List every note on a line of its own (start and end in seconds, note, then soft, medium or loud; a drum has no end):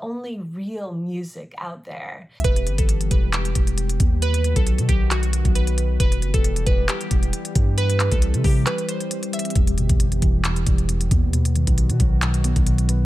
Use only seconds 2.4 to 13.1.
2.40 4.18 G3 medium
2.40 4.19 G4 medium
2.44 2.68 E1 loud
2.44 4.20 E3 medium
2.44 5.96 B3 medium
2.44 2.76 B4 loud
2.44 kick loud
2.44 closed hi-hat medium
2.56 closed hi-hat medium
2.67 2.78 G1 loud
2.67 closed hi-hat medium
2.78 3.10 G1 loud
2.78 3.09 A4 medium
2.78 kick medium
2.78 closed hi-hat medium
2.89 closed hi-hat medium
3.01 closed hi-hat medium
3.11 3.54 E1 loud
3.11 3.30 B4 medium
3.11 kick loud
3.11 closed hi-hat medium
3.33 4.18 G4 medium
3.33 clap loud
3.33 closed hi-hat medium
3.45 closed hi-hat medium
3.55 3.98 E1 loud
3.55 kick medium
3.55 closed hi-hat medium
3.67 closed hi-hat soft
3.78 closed hi-hat medium
3.89 closed hi-hat medium
4.00 4.54 D#2 loud
4.00 kick loud
4.00 closed hi-hat medium
4.22 5.98 D#3 medium
4.22 5.98 F#3 medium
4.22 5.98 F#4 medium
4.22 4.54 B4 loud
4.22 closed hi-hat medium
4.34 closed hi-hat medium
4.44 closed hi-hat medium
4.56 4.80 B1 loud
4.56 4.87 A4 medium
4.56 kick medium
4.56 closed hi-hat medium
4.67 closed hi-hat medium
4.78 4.88 B2 loud
4.78 closed hi-hat medium
4.89 5.43 B1 loud
4.89 5.08 G4 medium
4.89 kick medium
4.89 closed hi-hat medium
5.11 5.53 F#4 medium
5.11 clap loud
5.11 closed hi-hat medium
5.23 closed hi-hat medium
5.33 closed hi-hat medium
5.45 5.98 B1 loud
5.45 kick loud
5.45 closed hi-hat soft
5.55 5.97 B4 medium
5.55 closed hi-hat medium
5.67 closed hi-hat medium
5.78 closed hi-hat medium
6.00 6.24 E1 loud
6.00 11.29 E3 medium
6.00 11.29 G3 medium
6.00 7.76 B3 medium
6.00 7.76 G4 medium
6.00 6.32 B4 medium
6.00 kick loud
6.00 closed hi-hat medium
6.12 closed hi-hat medium
6.22 6.33 F#1 loud
6.22 closed hi-hat medium
6.34 6.65 E1 loud
6.34 6.65 A4 medium
6.34 kick medium
6.34 closed hi-hat medium
6.44 closed hi-hat medium
6.56 closed hi-hat medium
6.66 6.88 E1 loud
6.66 6.85 B4 medium
6.66 kick loud
6.66 closed hi-hat medium
6.89 7.74 G4 medium
6.89 clap loud
6.89 closed hi-hat medium
7.01 closed hi-hat medium
7.11 7.32 E1 loud
7.11 kick medium
7.11 closed hi-hat medium
7.23 closed hi-hat medium
7.33 closed hi-hat medium
7.45 closed hi-hat medium
7.55 8.09 G2 loud
7.55 kick loud
7.55 closed hi-hat medium
7.78 9.54 C4 medium
7.78 11.30 G4 medium
7.78 8.10 B4 loud
7.78 closed hi-hat medium
7.90 closed hi-hat medium
8.00 clap medium
8.00 closed hi-hat medium
8.12 8.35 C2 loud
8.12 8.42 A4 medium
8.12 kick medium
8.12 closed hi-hat medium
8.22 closed hi-hat medium
8.34 8.44 C3 loud
8.34 closed hi-hat medium
8.44 8.66 C3 loud
8.44 8.63 G4 medium
8.44 kick loud
8.44 open hi-hat medium
8.66 8.85 B4 medium
8.66 clap loud
8.66 closed hi-hat medium
8.78 closed hi-hat medium
8.89 9.31 C5 medium
8.89 closed hi-hat medium
9.00 closed hi-hat medium
9.11 closed hi-hat medium
9.23 closed hi-hat medium
9.33 9.52 E5 medium
9.33 closed hi-hat medium
9.39 closed hi-hat medium
9.45 closed hi-hat medium
9.50 closed hi-hat medium
9.55 9.79 E1 loud
9.55 10.44 E2 medium
9.55 13.05 B3 medium
9.55 kick loud
9.55 closed hi-hat medium
9.67 closed hi-hat medium
9.78 9.89 G1 loud
9.78 10.89 B2 medium
9.78 closed hi-hat medium
9.89 10.21 G1 loud
9.89 kick medium
9.89 closed hi-hat medium
10.00 closed hi-hat medium
10.12 closed hi-hat medium
10.22 10.65 E1 loud
10.22 11.33 E3 medium
10.22 kick loud
10.22 closed hi-hat medium
10.44 10.87 E2 medium
10.44 clap loud
10.44 closed hi-hat medium
10.56 closed hi-hat medium
10.67 11.09 E1 loud
10.67 11.34 G3 medium
10.67 kick medium
10.67 closed hi-hat medium
10.78 closed hi-hat soft
10.89 11.33 E2 medium
10.89 closed hi-hat medium
11.01 closed hi-hat medium
11.11 11.65 D#2 loud
11.11 11.34 B3 medium
11.11 kick loud
11.11 closed hi-hat medium
11.33 12.21 B2 medium
11.33 13.05 D#3 medium
11.33 13.05 F#3 medium
11.33 13.05 F#4 medium
11.33 closed hi-hat medium
11.45 closed hi-hat medium
11.55 12.67 D#3 medium
11.55 closed hi-hat medium
11.67 11.91 B1 loud
11.67 kick medium
11.67 closed hi-hat medium
11.78 closed hi-hat medium
11.89 11.99 B2 loud
11.89 closed hi-hat medium
12.00 12.54 B1 loud
12.00 13.05 F#3 medium
12.00 kick loud
12.00 closed hi-hat medium
12.22 12.66 B2 medium
12.22 clap loud
12.22 closed hi-hat medium
12.34 closed hi-hat medium
12.44 13.05 B3 medium
12.44 closed hi-hat medium
12.56 13.05 B1 loud
12.56 kick loud
12.56 closed hi-hat medium
12.67 13.05 B2 medium
12.67 closed hi-hat medium
12.78 closed hi-hat medium
12.89 13.05 B4 medium
12.89 closed hi-hat medium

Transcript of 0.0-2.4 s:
only real music out there.